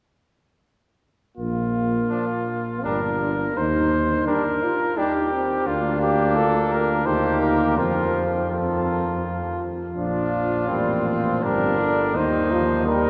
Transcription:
1.37 1.98 A#1 soft
1.37 2.86 A#3 soft
1.37 2.81 F4 medium
2.09 2.26 F3 soft
2.09 2.25 D4 soft
2.84 3.45 G1 soft
2.84 3.00 G3 soft
2.84 3.00 D4 soft
2.84 3.56 D4 soft
2.84 3.59 A#4 medium
3.56 4.16 D#2 soft
3.56 4.28 D#4 medium
3.56 4.27 C5 medium
4.27 4.43 G3 soft
4.27 4.43 D4 soft
4.27 4.64 D4 soft
4.27 4.99 A#4 medium
4.63 4.99 F4 medium
4.97 5.13 G3 soft
4.97 5.13 D4 soft
4.97 5.32 D#4 soft
4.97 5.69 G4 medium
5.32 5.69 C4 soft
5.66 7.08 D2 medium
5.66 7.02 A#3 medium
5.66 7.02 D4 soft
5.66 6.38 D4 soft
5.66 6.01 F4 medium
6.01 6.38 G4 medium
6.36 7.07 F4 soft
6.36 6.74 A4 medium
6.72 7.07 A#4 medium
7.06 7.80 D#2 soft
7.06 7.80 A#3 soft
7.06 7.80 D#4 soft
7.06 7.79 G4 soft
7.06 7.40 C5 medium
7.41 7.77 A#4 medium
7.77 9.64 F2 soft
7.77 8.50 F3 soft
7.77 9.60 C4 soft
7.77 8.50 F4 soft
7.77 8.24 A#4 medium
8.50 9.61 F3 soft
8.50 9.62 F4 soft
8.50 9.19 A4 soft
9.96 10.70 A#1 soft
9.96 10.70 F3 soft
9.96 10.65 D4 soft
9.96 10.70 D4 soft
9.96 11.40 F4 medium
10.68 11.42 A1 soft
10.68 11.07 G3 soft
10.68 11.42 A#3 soft
10.68 11.45 C4 soft
11.05 11.44 F3 soft
11.43 12.16 G1 soft
11.43 11.81 G3 soft
11.43 11.80 C4 soft
11.43 12.17 D4 soft
11.43 12.18 A#4 medium
11.79 12.16 D3 soft
11.79 12.15 D4 soft
12.15 13.09 D#2 soft
12.15 12.52 D#3 medium
12.15 12.86 D#4 soft
12.15 12.53 D#4 medium
12.15 12.86 C5 medium
12.51 12.87 F3 soft
12.51 12.86 F4 medium
12.86 13.09 G3 soft
12.86 13.09 D#4 soft
12.86 13.09 G4 soft
12.86 13.09 A#4 medium

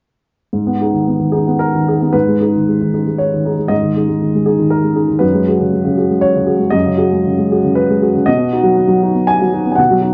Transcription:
0.53 2.09 G#2 soft
0.67 0.88 B3 soft
0.81 0.92 D#4 soft
0.81 0.93 G#4 soft
0.93 1.14 D#3 soft
1.08 1.28 B3 soft
1.20 1.40 D#3 soft
1.33 1.45 D#4 soft
1.33 1.45 G#4 soft
1.47 1.90 B3 soft
1.59 2.13 A#4 medium
1.75 1.95 D#3 soft
1.87 1.99 D#4 soft
1.87 1.99 G#4 soft
2.01 2.14 B3 soft
2.13 3.67 G#2 soft
2.13 3.18 B4 medium
2.28 2.49 G#3 soft
2.41 2.52 D#4 soft
2.41 2.53 G#4 soft
2.55 2.76 D#3 soft
2.68 2.88 G#3 soft
2.81 3.01 D#3 soft
2.94 3.05 D#4 soft
2.94 3.05 G#4 soft
3.07 3.48 G#3 soft
3.18 3.70 C#5 medium
3.34 3.53 D#3 soft
3.45 3.57 D#4 soft
3.45 3.57 G#4 soft
3.58 3.78 G#3 soft
3.68 5.18 G#2 soft
3.68 4.46 D#5 medium
3.82 4.03 D#3 soft
3.96 4.08 D#4 soft
3.96 4.08 G#4 soft
4.09 4.29 G#3 soft
4.22 4.42 D#3 soft
4.35 4.55 G#3 soft
4.46 4.59 D#4 soft
4.46 4.72 G#4 soft
4.59 5.00 D#3 soft
4.70 5.22 A#4 medium
4.84 5.04 G#3 soft
4.95 5.07 D#4 soft
4.95 5.08 G#4 soft
5.08 5.22 D#3 soft
5.19 6.69 F#2 soft
5.19 6.22 B4 medium
5.34 5.55 G#3 soft
5.48 5.59 F#4 soft
5.48 5.60 G#4 soft
5.59 5.80 C#3 soft
5.73 5.93 G#3 soft
5.84 6.05 C#3 soft
5.97 6.09 F#4 soft
5.97 6.10 G#4 soft
6.10 6.51 G#3 soft
6.21 6.73 C#5 medium
6.35 6.56 C#3 soft
6.46 6.59 F#4 soft
6.46 6.59 G#4 soft
6.59 6.80 G#3 soft
6.70 8.22 F#2 soft
6.70 7.74 D#5 medium
6.85 7.06 C#3 soft
6.97 7.10 F#4 soft
6.97 7.10 G#4 soft
7.12 7.33 G#3 soft
7.24 7.45 C#3 soft
7.38 7.58 G#3 soft
7.52 7.63 F#4 soft
7.52 7.63 G#4 soft
7.64 8.04 C#3 soft
7.75 8.01 B4 medium
7.90 8.10 G#3 soft
8.02 8.13 F#4 soft
8.02 8.13 G#4 soft
8.14 8.27 C#3 soft
8.26 9.74 B2 soft
8.26 9.27 D#5 medium
8.38 8.59 B3 soft
8.52 8.64 D#4 soft
8.52 8.64 F#4 soft
8.63 8.84 F#3 soft
8.77 8.98 B3 soft
8.88 9.09 F#3 soft
9.02 9.14 D#4 soft
9.02 9.14 F#4 soft
9.15 9.55 B3 soft
9.27 9.70 G#5 medium
9.41 9.61 F#3 soft
9.53 9.64 D#4 soft
9.53 9.64 F#4 soft
9.66 9.86 B3 soft
9.72 10.14 F#5 medium
9.72 9.78 G#5 soft
9.78 10.14 B2 soft
9.91 10.11 F#3 soft
10.01 10.14 D#4 soft
10.01 10.14 F#4 soft

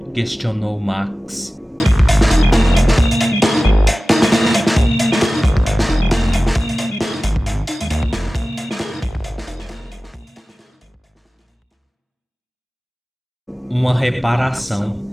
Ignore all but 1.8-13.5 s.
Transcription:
1.86 2.25 G#1 loud
1.86 1.91 G#3 medium
1.86 kick medium
1.86 closed hi-hat medium
1.99 kick loud
2.09 closed hi-hat medium
2.21 snare medium
2.30 2.92 F1 loud
2.30 2.42 D#4 medium
2.30 closed hi-hat medium
2.43 2.50 G#3 medium
2.52 2.74 A#3 medium
2.52 snare loud
2.52 closed hi-hat medium
2.75 2.81 G#3 medium
2.75 closed hi-hat medium
2.88 snare soft
2.98 3.06 A#1 loud
2.98 3.32 A#3 medium
2.98 kick loud
2.98 closed hi-hat medium
3.11 closed hi-hat soft
3.21 closed hi-hat medium
3.33 3.40 G#3 medium
3.42 3.54 G#4 medium
3.42 snare loud
3.42 closed hi-hat medium
3.55 3.62 D#4 medium
3.64 3.87 G#1 loud
3.64 3.70 G#3 medium
3.87 closed hi-hat medium
4.09 4.21 D#4 medium
4.09 snare loud
4.09 closed hi-hat medium
4.22 4.29 G#3 medium
4.22 snare loud
4.22 closed hi-hat medium
4.32 4.53 A#3 medium
4.32 snare loud
4.32 closed hi-hat medium
4.45 snare soft
4.54 4.60 G#3 medium
4.54 closed hi-hat medium
4.67 snare soft
4.76 4.84 A#1 loud
4.76 5.11 A#3 medium
4.76 kick loud
4.76 closed hi-hat medium
4.99 closed hi-hat medium
5.12 5.19 G#3 medium
5.12 snare soft
5.21 5.33 G#4 medium
5.21 snare loud
5.21 closed hi-hat medium
5.34 5.41 D#4 medium
5.43 5.82 G#1 loud
5.43 5.50 G#3 medium
5.43 kick medium
5.43 closed hi-hat medium
5.57 kick medium
5.66 closed hi-hat medium
5.79 snare medium
5.88 6.50 F1 loud
5.88 6.01 D#4 medium
6.02 6.09 G#3 medium
6.11 6.33 A#3 medium
6.11 snare loud
6.11 closed hi-hat medium
6.33 6.39 G#3 medium
6.33 closed hi-hat medium
6.46 snare soft
6.55 6.64 A#1 loud
6.55 6.90 A#3 medium
6.55 kick loud
6.55 closed hi-hat medium
6.69 closed hi-hat soft
6.78 closed hi-hat medium
6.91 6.98 G#3 medium
7.01 7.12 G#4 medium
7.01 snare loud
7.01 closed hi-hat medium
7.14 7.21 D#4 medium
7.23 7.62 G#1 loud
7.23 7.29 G#3 medium
7.23 closed hi-hat medium
7.36 kick medium
7.46 closed hi-hat medium
7.67 7.80 D#4 medium
7.67 closed hi-hat medium
7.81 7.88 D#2 soft
7.81 7.88 G#3 medium
7.81 closed hi-hat soft
7.90 8.05 D#2 loud
7.90 8.12 A#3 medium
7.90 closed hi-hat medium
8.03 kick medium
8.13 8.28 F1 medium
8.13 8.18 G#3 medium
8.13 snare loud
8.13 closed hi-hat medium
8.35 8.43 A#1 loud
8.35 8.69 A#3 medium
8.35 kick loud
8.35 closed hi-hat medium
8.57 closed hi-hat medium
8.71 8.77 G#3 medium
8.71 snare soft
8.79 8.92 G#4 medium
8.79 snare loud
8.79 closed hi-hat medium
8.93 9.00 D#4 medium
9.02 9.41 G#1 medium
9.02 9.08 G#3 medium
9.02 kick medium
9.02 closed hi-hat medium
9.15 kick medium
9.24 closed hi-hat medium
9.38 snare medium
9.47 10.08 F1 loud
9.47 9.59 D#4 medium
9.47 closed hi-hat medium
9.59 9.67 G#3 medium
9.59 snare soft
9.69 9.91 A#3 medium
9.69 snare loud
9.69 closed hi-hat medium
9.92 9.97 G#3 medium
9.92 closed hi-hat medium
10.04 snare soft
10.14 10.22 A#1 loud
10.14 10.48 A#3 medium
10.14 kick loud
10.14 closed hi-hat medium
10.27 closed hi-hat soft
10.36 snare loud
10.36 closed hi-hat medium
10.49 10.56 G#3 medium
10.49 snare loud
10.49 closed hi-hat medium
10.59 10.71 G#4 medium
10.59 snare loud
10.59 closed hi-hat medium
10.72 10.79 D#4 medium
10.81 11.28 G#1 loud
10.81 10.87 G#3 medium
10.81 closed hi-hat medium
10.94 kick medium
11.04 closed hi-hat medium
11.16 snare soft
11.25 11.65 A#1 medium
11.25 11.38 D#4 medium
11.25 snare loud
11.25 closed hi-hat medium
11.39 11.46 G#3 medium
11.39 snare medium
11.39 closed hi-hat medium
11.48 11.70 A#3 medium
11.48 closed hi-hat medium
11.62 kick medium
11.71 11.86 C#2 loud
11.71 11.77 G#3 medium
11.71 snare loud
11.71 closed hi-hat medium

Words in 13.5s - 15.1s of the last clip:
uma reparação.